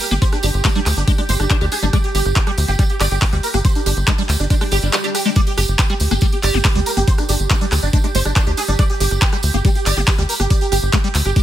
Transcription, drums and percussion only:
0.00 open hi-hat
0.11 cross-stick, closed hi-hat, tambourine
0.22 kick, closed hi-hat, tambourine
0.32 cross-stick, closed hi-hat, tambourine
0.43 open hi-hat, tambourine
0.54 closed hi-hat, tambourine
0.65 kick, cross-stick, clap, closed hi-hat, tambourine
0.75 closed hi-hat, tambourine
0.86 cross-stick, clap, open hi-hat, tambourine
0.96 closed hi-hat, tambourine
1.07 kick, closed hi-hat, tambourine
1.18 cross-stick, closed hi-hat, tambourine
1.29 open hi-hat, tambourine
1.40 cross-stick, closed hi-hat, tambourine
1.50 kick, clap, closed hi-hat, tambourine
1.61 closed hi-hat, tambourine
1.72 cross-stick, open hi-hat, tambourine
1.82 closed hi-hat, tambourine
1.93 kick, cross-stick, closed hi-hat, tambourine
2.04 closed hi-hat, tambourine
2.15 open hi-hat, tambourine
2.25 cross-stick, closed hi-hat, tambourine
2.36 kick, clap, closed hi-hat
2.47 cross-stick, closed hi-hat, tambourine
2.58 open hi-hat, tambourine
2.68 closed hi-hat, tambourine
2.79 kick, cross-stick, closed hi-hat, tambourine
2.89 closed hi-hat, tambourine
3.00 cross-stick, clap, open hi-hat, tambourine
3.11 closed hi-hat, tambourine
3.22 kick, clap, open hi-hat, tambourine
3.32 cross-stick, closed hi-hat, tambourine
3.43 open hi-hat, tambourine
3.53 cross-stick, closed hi-hat, tambourine
3.65 kick, closed hi-hat, tambourine
3.75 closed hi-hat, tambourine
3.86 cross-stick, open hi-hat, tambourine
3.97 closed hi-hat, tambourine
4.07 kick, cross-stick, clap, closed hi-hat, tambourine
4.18 closed hi-hat, tambourine
4.29 clap, open hi-hat, tambourine
4.40 cross-stick, closed hi-hat, tambourine
4.50 kick, closed hi-hat, tambourine
4.61 cross-stick, open hi-hat, tambourine
4.71 open hi-hat, tambourine
4.82 closed hi-hat, tambourine
4.93 cross-stick, clap, closed hi-hat, tambourine
5.04 closed hi-hat, tambourine
5.15 cross-stick, open hi-hat, tambourine
5.25 closed hi-hat, tambourine
5.36 kick, cross-stick, closed hi-hat, tambourine
5.47 closed hi-hat, tambourine
5.58 cross-stick, open hi-hat, tambourine
5.68 closed hi-hat, tambourine
5.79 kick, clap, closed hi-hat, tambourine
5.90 cross-stick, closed hi-hat, tambourine
6.00 open hi-hat, tambourine
6.11 cross-stick, closed hi-hat, tambourine
6.21 kick, closed hi-hat, tambourine
6.32 closed hi-hat, tambourine
6.43 cross-stick, clap, open hi-hat, tambourine
6.54 closed hi-hat, tambourine
6.64 kick, cross-stick, clap, open hi-hat, tambourine
6.75 closed hi-hat, tambourine
6.86 open hi-hat, tambourine
6.97 cross-stick, closed hi-hat, tambourine
7.07 kick, closed hi-hat, tambourine
7.18 cross-stick, closed hi-hat, tambourine
7.29 open hi-hat, tambourine
7.40 closed hi-hat, tambourine
7.50 kick, cross-stick, clap, closed hi-hat, tambourine
7.61 closed hi-hat, tambourine
7.72 cross-stick, clap, open hi-hat, tambourine
7.83 closed hi-hat, tambourine
7.93 kick, closed hi-hat, tambourine
8.04 cross-stick, closed hi-hat, tambourine
8.15 open hi-hat, tambourine
8.25 cross-stick, closed hi-hat, tambourine
8.36 kick, clap, closed hi-hat, tambourine
8.46 closed hi-hat, tambourine
8.57 cross-stick, open hi-hat, tambourine
8.68 closed hi-hat, tambourine
8.79 kick, cross-stick, closed hi-hat, tambourine
8.90 closed hi-hat, tambourine
9.00 open hi-hat, tambourine
9.11 cross-stick, closed hi-hat, tambourine
9.21 kick, clap, closed hi-hat, tambourine
9.33 cross-stick, closed hi-hat, tambourine
9.43 open hi-hat, tambourine
9.54 closed hi-hat, tambourine
9.65 kick, cross-stick, closed hi-hat, tambourine
9.75 closed hi-hat, tambourine
9.86 cross-stick, clap, open hi-hat, tambourine
9.97 closed hi-hat, tambourine
10.07 kick, clap, open hi-hat, tambourine
10.18 cross-stick, closed hi-hat, tambourine
10.29 open hi-hat, tambourine
10.39 cross-stick, closed hi-hat, tambourine
10.50 kick, closed hi-hat, tambourine
10.61 closed hi-hat, tambourine
10.72 cross-stick, open hi-hat, tambourine
10.83 closed hi-hat, tambourine
10.93 kick, cross-stick, clap, closed hi-hat, tambourine
11.04 closed hi-hat, tambourine
11.15 clap, open hi-hat, tambourine
11.25 cross-stick, closed hi-hat, tambourine
11.36 kick, closed hi-hat, tambourine

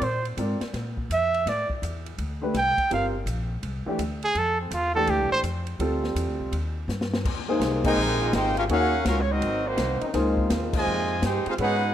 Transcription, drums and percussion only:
0.02 ride
0.25 ride
0.37 hi-hat pedal, ride
0.61 snare, ride
0.74 snare, ride
0.97 kick
1.11 hi-hat pedal, ride
1.34 ride
1.47 snare, ride
1.70 kick
1.83 hi-hat pedal, ride
2.06 ride
2.18 ride
2.54 snare, hi-hat pedal, ride
2.78 kick, ride
2.91 ride
3.27 hi-hat pedal, ride
3.63 ride
3.99 hi-hat pedal, ride
4.23 ride
4.35 ride
4.71 hi-hat pedal, ride
5.07 ride
5.44 hi-hat pedal, ride
5.67 ride
5.80 ride
6.04 snare
6.16 hi-hat pedal, ride
6.53 ride
6.89 snare, hi-hat pedal
7.01 snare
7.13 snare
7.25 kick, crash
7.61 snare, hi-hat pedal, ride
7.84 kick, crash
8.33 snare, hi-hat pedal, ride
8.57 ride
8.69 ride
9.05 snare, hi-hat pedal, ride
9.42 ride
9.77 snare, hi-hat pedal, ride
10.01 ride
10.14 snare, ride
10.37 kick
10.50 snare, hi-hat pedal, ride
10.73 kick, crash
11.22 snare, hi-hat pedal, ride
11.46 ride
11.58 ride

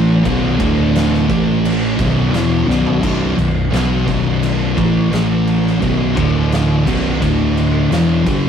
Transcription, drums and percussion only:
0.25 kick, crash
0.60 kick, crash
0.95 snare, crash
1.14 snare
1.30 kick, crash
1.65 crash
1.99 kick, crash
2.34 snare, crash
2.70 snare
2.87 floor tom
3.03 kick, crash
3.38 crash
3.73 snare, crash
4.08 kick, crash
4.43 crash
4.78 kick, crash
5.13 snare, crash
5.47 crash
5.67 snare
5.82 kick, crash
6.17 kick, crash
6.52 snare, crash
6.87 kick, crash
7.22 kick, crash
7.57 crash
7.92 snare, crash
8.27 kick, crash

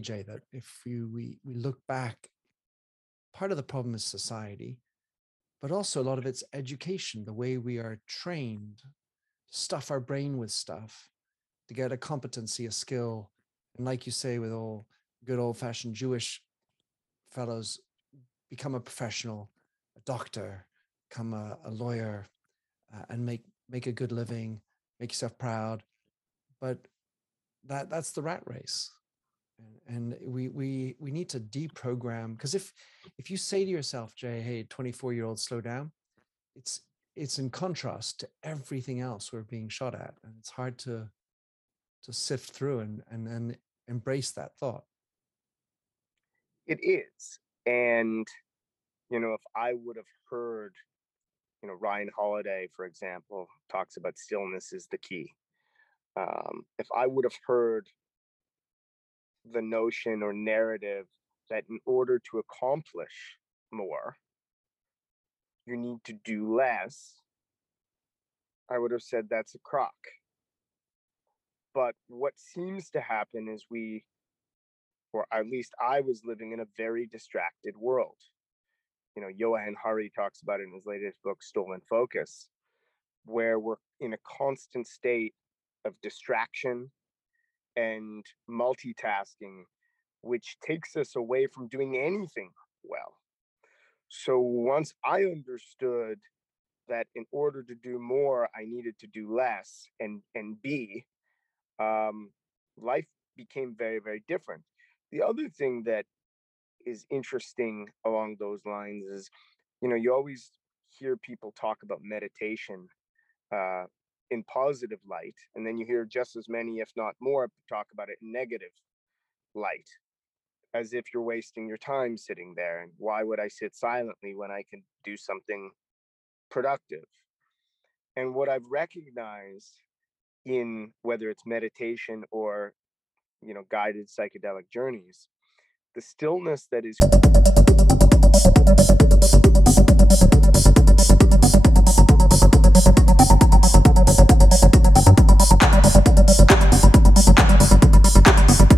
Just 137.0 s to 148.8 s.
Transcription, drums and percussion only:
137.01 closed hi-hat
137.12 closed hi-hat
137.23 kick, closed hi-hat
137.34 closed hi-hat
137.45 closed hi-hat
137.56 closed hi-hat
137.68 kick, closed hi-hat
137.79 closed hi-hat
137.90 closed hi-hat
138.01 closed hi-hat
138.12 kick, closed hi-hat
138.23 closed hi-hat
138.34 open hi-hat
138.45 closed hi-hat
138.56 kick, closed hi-hat
138.67 closed hi-hat
138.78 open hi-hat
138.89 closed hi-hat
139.00 kick, closed hi-hat
139.11 closed hi-hat
139.22 open hi-hat
139.33 closed hi-hat
139.44 kick, closed hi-hat
139.55 closed hi-hat
139.66 open hi-hat
139.77 closed hi-hat
139.88 kick, closed hi-hat
139.99 closed hi-hat
140.10 open hi-hat
140.21 closed hi-hat
140.32 kick, closed hi-hat
140.43 closed hi-hat
140.54 open hi-hat
140.65 closed hi-hat
140.76 kick, closed hi-hat
140.87 closed hi-hat
140.98 open hi-hat
141.09 closed hi-hat
141.20 kick, closed hi-hat
141.31 closed hi-hat
141.43 open hi-hat
141.54 closed hi-hat
141.65 kick, closed hi-hat
141.76 closed hi-hat
141.87 open hi-hat
141.98 closed hi-hat
142.09 kick, closed hi-hat
142.20 closed hi-hat
142.31 open hi-hat
142.42 closed hi-hat
142.53 kick, closed hi-hat
142.64 closed hi-hat
142.75 open hi-hat
142.86 closed hi-hat
142.97 kick, closed hi-hat
143.08 closed hi-hat
143.19 open hi-hat
143.30 closed hi-hat
143.41 kick, closed hi-hat
143.52 closed hi-hat
143.63 open hi-hat
143.74 closed hi-hat
143.85 kick, closed hi-hat
143.96 closed hi-hat
144.07 open hi-hat
144.18 closed hi-hat
144.29 kick, closed hi-hat
144.40 closed hi-hat
144.51 open hi-hat
144.62 closed hi-hat
144.73 kick, closed hi-hat
144.84 closed hi-hat
144.95 open hi-hat
145.06 closed hi-hat
145.18 kick, closed hi-hat
145.29 closed hi-hat
145.40 open hi-hat
145.51 closed hi-hat
145.62 kick, clap, closed hi-hat
145.73 closed hi-hat
145.84 open hi-hat
145.95 closed hi-hat
146.06 kick, closed hi-hat
146.17 closed hi-hat
146.28 open hi-hat
146.39 closed hi-hat
146.50 kick, clap, closed hi-hat
146.61 closed hi-hat
146.72 open hi-hat
146.83 closed hi-hat
146.94 kick, closed hi-hat
147.05 closed hi-hat
147.16 open hi-hat
147.27 closed hi-hat
147.38 kick, clap, closed hi-hat
147.49 closed hi-hat
147.60 open hi-hat
147.71 closed hi-hat
147.82 kick, closed hi-hat
147.93 closed hi-hat
148.04 open hi-hat
148.15 closed hi-hat
148.26 kick, clap, closed hi-hat
148.37 closed hi-hat
148.48 open hi-hat
148.59 closed hi-hat
148.70 kick, closed hi-hat

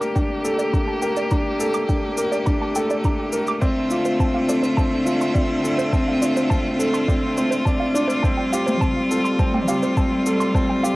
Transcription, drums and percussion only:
0.02 shaker
0.16 kick, shaker
0.45 shaker
0.59 shaker
0.74 kick, shaker
1.02 shaker
1.17 shaker
1.31 kick, shaker
1.60 shaker
1.74 shaker
1.89 kick, shaker
2.17 shaker
2.32 shaker
2.46 kick, shaker
2.75 shaker
2.90 shaker
3.04 kick, shaker
3.32 shaker
3.47 shaker
3.62 kick, shaker
3.91 shaker
4.05 shaker
4.20 kick, shaker
4.49 shaker
4.64 shaker
4.78 kick, shaker
5.07 shaker
5.21 shaker
5.35 kick, shaker
5.65 shaker
5.79 shaker
5.93 kick, shaker
6.22 shaker
6.37 shaker
6.51 kick, shaker
6.80 shaker
6.94 shaker
7.08 kick, shaker
7.37 shaker
7.52 shaker
7.66 kick, shaker
7.95 shaker
8.10 shaker
8.24 kick, shaker
8.53 shaker
8.68 mid tom, shaker
8.81 kick, shaker
9.11 shaker
9.25 shaker
9.39 kick, shaker
9.54 mid tom
9.68 shaker
9.83 shaker
9.97 kick, shaker
10.26 shaker
10.41 shaker
10.55 kick, shaker
10.85 shaker

